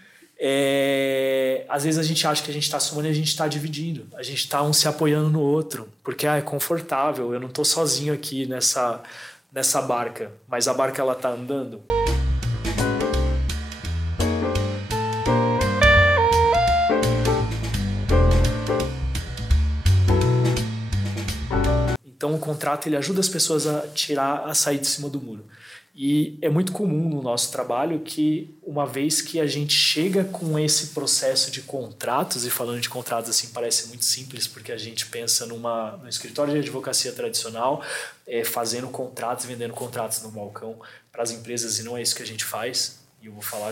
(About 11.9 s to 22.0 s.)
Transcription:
Already playing: upright bass G1, soprano saxophone A#4
12.06 upright bass C2, snare, hi-hat pedal, ride
12.29 kick
12.42 upright bass A#1, ride
12.53 upright bass A1
12.65 upright bass G1, snare, ride
12.77 upright bass A1, upright piano G#3 C#4 F#4 B4, hi-hat pedal, ride
12.99 upright piano A3 D4 G4 C5, muted upright bass stroke, ride
13.13 upright bass C2, ride
13.48 upright bass D2, hi-hat pedal, ride
13.72 ride
13.83 upright bass E2, ride
14.18 upright bass F2, upright piano A#3 D#4 G#4 C#5, hi-hat pedal, ride
14.42 upright piano A3 D4 G4 C5
14.55 upright bass G2, ride
14.90 upright bass A2, soprano saxophone A4, hi-hat pedal, ride
15.13 ride
15.25 upright bass A#2, upright piano A#3 D4 G4 C5, soprano saxophone A#4, ride
15.59 upright bass G2, soprano saxophone C5, hi-hat pedal, ride
15.81 soprano saxophone D5, kick, ride
15.96 upright bass F2
16.18 soprano saxophone A#4
16.31 upright bass E2, hi-hat pedal, ride
16.43 upright bass D2
16.53 upright bass A#1, soprano saxophone F5, ride
16.67 upright bass D2, ride
16.89 upright piano A3 D4 G4 C5
17.02 upright bass A#1, hi-hat pedal, ride
17.25 upright piano A3 D4 G4 A4, ride
17.38 upright bass A1
17.50 snare
17.62 snare
17.73 upright bass G1, hi-hat pedal, ride
18.08 upright bass E1, upright piano A3 D4 G4 C5, ride
18.31 snare, ride
18.44 upright bass A1, hi-hat pedal, ride
18.66 upright piano A3 D4 G4 C5, ride
18.79 upright bass C2, ride
19.02 kick
19.15 upright bass E2, hi-hat pedal, ride
19.27 upright bass C2
19.37 upright bass A1, ride
19.50 upright bass D2, ride
19.85 upright bass F#2, hi-hat pedal, ride
20.08 upright piano F#3 B3 E4 A4, kick, ride
20.21 upright bass B2, ride
20.44 snare
20.56 upright bass A2, hi-hat pedal, ride
20.92 upright bass G2, ride
21.04 snare
21.16 snare
21.28 upright bass D2, hi-hat pedal, ride
21.41 upright bass B1
21.50 upright bass G1, upright piano G3 C#4 F#4 A4
21.64 upright bass B1, upright piano D5, ride
21.87 upright piano F#4, snare

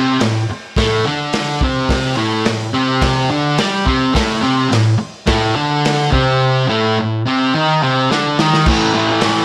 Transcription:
Already playing: distorted electric guitar C3 C4
0.20 distorted electric guitar A2, snare, open hi-hat
0.50 muted distorted electric guitar stroke
0.76 distorted electric guitar A2 A3, kick, snare, open hi-hat
1.06 distorted electric guitar D3 D4
1.33 snare, open hi-hat
1.61 distorted electric guitar C3 C4, kick
1.89 kick, snare, open hi-hat
2.17 distorted electric guitar A2 A3
2.45 distorted electric guitar A2, snare, open hi-hat
2.73 distorted electric guitar C3 C4
3.01 kick, snare, open hi-hat
3.30 distorted electric guitar D3 D4
3.58 distorted electric guitar G3 G4, snare, open hi-hat
3.85 distorted electric guitar C3 C4, kick
4.14 distorted electric guitar A2 A3, kick, snare, open hi-hat
4.42 distorted electric guitar C3 C4
4.70 distorted electric guitar A2, snare, open hi-hat
4.98 muted distorted electric guitar stroke
5.27 distorted electric guitar A2 A3, kick, snare, open hi-hat
5.56 distorted electric guitar D3 D4
5.85 snare, open hi-hat
6.12 distorted electric guitar C3 C4, kick
6.68 distorted electric guitar A2 A3
6.99 distorted electric guitar A2
7.26 distorted electric guitar C3 C4
7.54 distorted electric guitar D#3 D#4
7.83 distorted electric guitar C3 C4
8.10 distorted electric guitar D3 D4, snare
8.39 distorted electric guitar D#3 D#4, snare
8.54 snare
8.66 distorted electric guitar A2 E3, kick, crash
8.71 distorted electric guitar A3
8.94 distorted electric guitar A2 E3 A3
9.08 distorted electric guitar A3
9.12 distorted electric guitar E3
9.21 distorted electric guitar A2 E3, snare, open hi-hat
9.25 distorted electric guitar A3

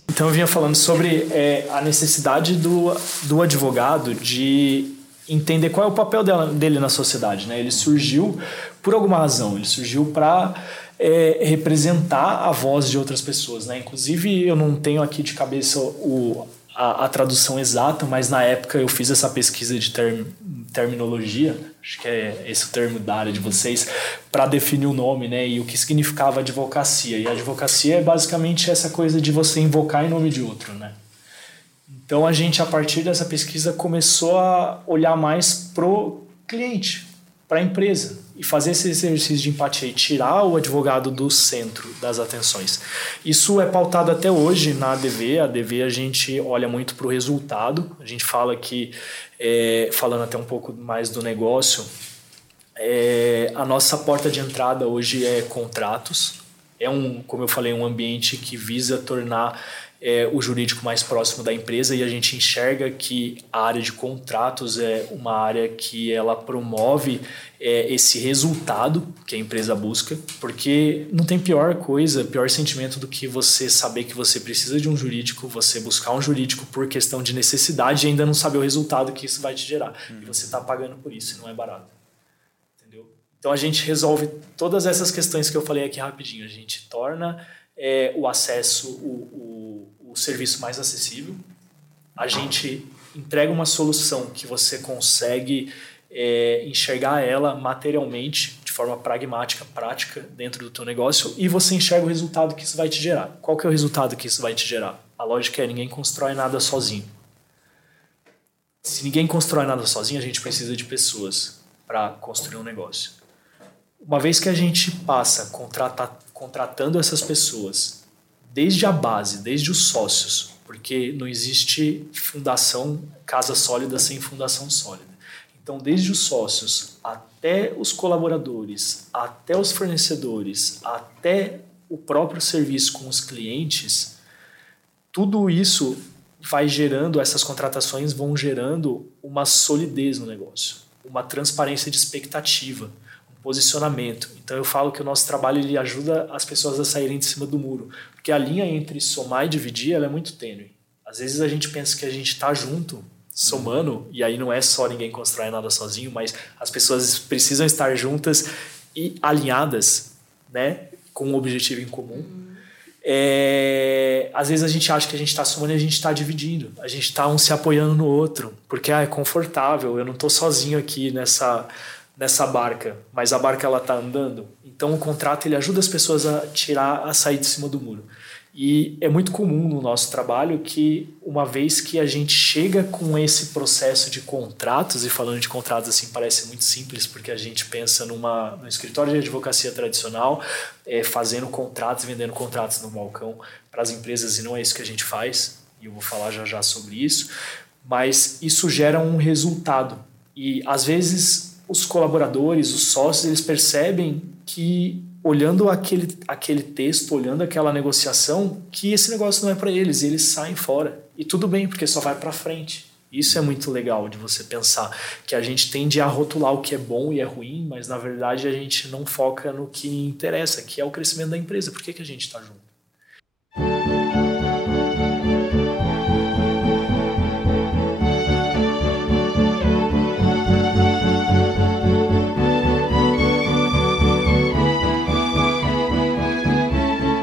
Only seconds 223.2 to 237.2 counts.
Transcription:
223.57 cello section D2, double bass section D2, viola section F#3 A3, violin section D4 A4 A5
223.84 double bass section D2, cello section D2, viola section F#3 A3, violin section D4 A4
224.12 cello section D2, double bass section D2, viola section F#3 A3, violin section D4 A4 F#5
224.40 cello section D2, double bass section D2, viola section F#3 A3, violin section D4 A4
224.68 cello section D2, double bass section D2, viola section F#3 A3, violin section D4 A4 F#5
224.95 cello section D2, double bass section D2, viola section F#3 A3, violin section D4 A4
225.23 cello section D2, double bass section D2, viola section F#3 A3, violin section D4 A4 D5
225.38 violin section C#5
225.50 double bass section D2, cello section D2, viola section F#3 A3, violin section D5
225.54 violin section D4 A4
225.78 double bass section E1, cello section E2, viola section E3 A3, violin section G5
225.84 violin section C#4 A4
226.08 double bass section E1, cello section E2, viola section E3 A3, violin section C#4 A4
226.35 double bass section E1, cello section E2, viola section E3 A3, violin section C#4 A4
226.62 double bass section E1, cello section E2, viola section E3 A3, violin section C#4 A4
226.89 double bass section E1, cello section E2, viola section E3 A3, violin section C#4 A4
227.17 double bass section E1, cello section E2, viola section E3 A3, violin section C#4 A4
227.45 double bass section E1, cello section E2, viola section E3 A3, violin section C#4 A4
227.72 double bass section E1, cello section E2, viola section E3 A3, violin section C#4 A4
227.99 cello section D2, double bass section D2, viola section F#3 A3, violin section D4 A4 F#5
228.26 double bass section D2, cello section D2, viola section F#3 A3, violin section D4 A4
228.53 double bass section D2, cello section D2, viola section F#3 A3, violin section D4 A4 D5
228.80 double bass section D2, cello section D2, viola section F#3 A3, violin section D4 A4
229.08 double bass section D2, cello section D2, viola section F#3 A3, violin section D4 A4 D5
229.35 double bass section D2, cello section D2, viola section F#3 A3, violin section D4 A4
229.62 double bass section D2, cello section D2, viola section F#3 A3, violin section D4 A4 B4
229.78 violin section A4
229.90 double bass section D2, cello section D2, viola section F#3 A3, violin section D4 A4 B4
230.18 double bass section F#1, cello section F#2, viola section F#3 A3, violin section D4 A4 F#5
230.47 double bass section F#1, cello section F#2, viola section F#3 A3, violin section D4 A4
230.73 double bass section F#1, cello section F#2, viola section F#3 A3, violin section D4 A4
231.00 double bass section F#1, cello section F#2, viola section F#3 A3, violin section D4 A4
231.28 double bass section F#1, cello section F#2, viola section F#3 A3, violin section D4 A4
231.56 double bass section F#1, cello section F#2, viola section F#3 A3, violin section D4 A4
231.83 double bass section F#1, cello section F#2, viola section F#3 A3, violin section D4 A4
232.08 double bass section F#1, cello section F#2, viola section F#3 A3, violin section D4 A4
232.35 double bass section D2, cello section D3, viola section F#3 B3, violin section D4 A4 A5
232.63 double bass section D2, cello section D3, viola section F#3 B3, violin section D4 A4
232.91 double bass section D2, cello section D3, viola section F#3 B3, violin section D4 A4 B5
233.17 double bass section D2, cello section D3, viola section F#3 B3, violin section D4 A4 C#6
233.44 double bass section D2, cello section D3, viola section F#3 B3, violin section D4 A4 D6
233.72 double bass section D2, cello section D3, viola section F#3 B3, violin section D4 A4
233.99 double bass section D2, cello section D3, viola section F#3 B3, violin section D4 A4
234.24 double bass section D2, cello section D3, viola section B3, violin section D4 A4 C#6
234.29 viola section F#3
234.52 double bass section D2, cello section D3, viola section E3 B3, violin section E4 G#4 B5
234.81 double bass section D2, cello section D3, viola section E3 B3, violin section E4 G#4
235.07 double bass section D2, cello section D3, viola section E3 B3, violin section E4 G#4 D6
235.34 double bass section D2, cello section D3, viola section E3 B3, violin section E4 G#4
235.62 double bass section D2, cello section D3, viola section E3 B3, violin section E4 G#4 B5
235.90 double bass section D2, cello section D3, viola section E3 B3, violin section E4 G#4
236.16 double bass section D2, cello section D3, viola section E3 B3, violin section E4 G#4 G#5
236.44 double bass section D2, cello section D3, viola section E3 B3, violin section E4 G#4
236.72 double bass section C#2, cello section C#3, viola section A3 C#4, violin section E4 A4 A5
236.99 double bass section C#2, cello section C#3, viola section A3 C#4, violin section E4 A4

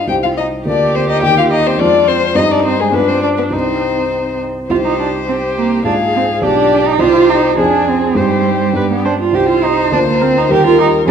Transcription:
Already playing: grand piano G2 G3 D4 D5
0.07 grand piano C2 G3 D#4 C5, cello G4, violin G5
0.23 cello F4, violin F5
0.37 cello D#4, violin D#5
0.65 grand piano D2 A#3 F4 A#4, cello D4, viola G4, violin D5
0.95 cello C4, violin C5
1.10 cello D#4, violin D#5
1.22 grand piano D#2 A#3 D#4 A#4, cello G4, violin G5
1.38 cello F4, violin F5
1.51 cello D#4, violin D#5
1.66 cello C4, violin C5
1.77 grand piano F2 G#3 C4 F4, cello D4, viola F4, violin D5
2.08 cello C4, violin C5
2.35 grand piano G2 G3 C4 D#4, viola D#4, cello D#4, violin D#5
2.51 cello D4, violin D5
2.65 cello C4, violin C5
2.80 cello G#3, violin G#4
2.92 grand piano G2 G3 D4 F4, cello B3, viola D4, violin B4
3.08 cello C4, violin C5
3.22 cello D4, violin D5
3.37 cello B3, violin B4
3.50 grand piano C2 G3 C4 D#4, cello C4, viola D#4, violin C5
4.69 grand piano C2 G3 C4 D#4, cello F4, viola G4, violin C5
4.85 cello D#4
4.99 cello D4
5.28 cello C4, viola G4
5.58 cello A#3
5.84 grand piano G#2 G#3 F4 G#4, cello D4, viola G#4, violin F5
6.15 cello C4
6.41 grand piano B1 D4 F4 G4, cello D4, viola G4, violin D5
6.86 cello D#4
6.99 grand piano C2 C4 D#4 G4, cello F4, viola G4, violin C5
7.30 cello D#4
7.57 grand piano F2 C4 F4 G#4, cello D4, violin G#4, viola G#4
7.88 cello C4
8.15 grand piano G2 C4 D#4 G4, cello G3, violin G4, viola C5
8.73 grand piano G2 B3 D4 G4, viola B4
8.91 cello B3
9.05 cello D4, viola C5
9.20 cello F4
9.33 grand piano C2 C4 D#4 G4, cello G4, violin C5
9.49 cello F4
9.64 cello D#4, viola C5
9.91 grand piano D2 A#3 F4 A#4, cello D4
10.08 cello A#3
10.22 cello C4, viola A#4
10.37 cello D#4
10.49 grand piano D#2 G3 G4 A#4, cello G4, violin A#4
10.66 cello F4
10.79 cello D#4, viola G4
11.06 grand piano F2 C4 F4 G#4

